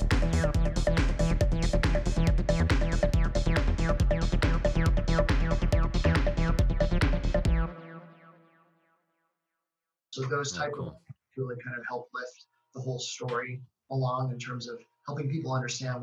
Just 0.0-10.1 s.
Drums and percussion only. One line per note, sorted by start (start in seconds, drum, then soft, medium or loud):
0.01 closed hi-hat soft
0.11 kick loud
0.11 snare loud
0.11 closed hi-hat medium
0.22 closed hi-hat soft
0.22 high bongo soft
0.33 open hi-hat loud
0.44 closed hi-hat soft
0.44 high bongo medium
0.54 kick loud
0.54 closed hi-hat medium
0.65 closed hi-hat soft
0.65 high bongo soft
0.76 open hi-hat loud
0.87 closed hi-hat soft
0.87 high bongo medium
0.98 kick loud
0.98 snare loud
0.98 closed hi-hat medium
1.08 closed hi-hat soft
1.19 open hi-hat medium
1.19 high bongo soft
1.30 closed hi-hat soft
1.41 kick loud
1.41 closed hi-hat medium
1.41 high bongo medium
1.52 closed hi-hat soft
1.62 open hi-hat loud
1.73 closed hi-hat soft
1.73 high bongo soft
1.84 kick loud
1.84 snare loud
1.84 closed hi-hat medium
1.95 closed hi-hat soft
1.95 high bongo medium
2.06 open hi-hat medium
2.16 closed hi-hat soft
2.27 kick loud
2.27 closed hi-hat medium
2.27 high bongo soft
2.38 closed hi-hat soft
2.49 open hi-hat loud
2.49 high bongo medium
2.60 closed hi-hat soft
2.70 kick loud
2.70 snare loud
2.70 closed hi-hat medium
2.81 closed hi-hat soft
2.81 high bongo soft
2.92 open hi-hat medium
3.03 closed hi-hat soft
3.03 high bongo medium
3.13 kick loud
3.13 closed hi-hat medium
3.24 closed hi-hat soft
3.35 open hi-hat loud
3.35 high bongo soft
3.46 closed hi-hat soft
3.57 kick loud
3.57 snare loud
3.57 closed hi-hat medium
3.57 high bongo medium
3.67 closed hi-hat soft
3.78 open hi-hat medium
3.89 closed hi-hat soft
3.89 high bongo soft
4.00 kick loud
4.00 closed hi-hat medium
4.11 closed hi-hat soft
4.11 high bongo medium
4.21 open hi-hat loud
4.32 closed hi-hat soft
4.43 kick loud
4.43 snare loud
4.43 closed hi-hat medium
4.43 high bongo soft
4.54 closed hi-hat soft
4.65 open hi-hat medium
4.65 high bongo medium
4.75 closed hi-hat soft
4.86 kick loud
4.86 closed hi-hat medium
4.97 closed hi-hat soft
4.97 high bongo soft
5.08 open hi-hat loud
5.18 high bongo medium
5.29 kick loud
5.29 snare loud
5.29 closed hi-hat medium
5.40 closed hi-hat soft
5.51 open hi-hat medium
5.51 high bongo soft
5.62 closed hi-hat soft
5.72 kick loud
5.72 closed hi-hat medium
5.72 high bongo medium
5.83 closed hi-hat soft
5.94 open hi-hat loud
6.05 snare soft
6.05 closed hi-hat soft
6.05 high bongo soft
6.16 kick loud
6.16 snare loud
6.16 closed hi-hat medium
6.26 closed hi-hat soft
6.26 high bongo medium
6.37 open hi-hat medium
6.48 closed hi-hat soft
6.59 kick loud
6.59 closed hi-hat medium
6.59 high bongo soft
6.70 closed hi-hat soft
6.80 open hi-hat loud
6.80 high bongo medium
6.91 closed hi-hat soft
7.02 kick loud
7.02 snare loud
7.02 closed hi-hat medium
7.13 closed hi-hat soft
7.13 high bongo soft
7.24 open hi-hat medium
7.34 high bongo medium
7.45 kick loud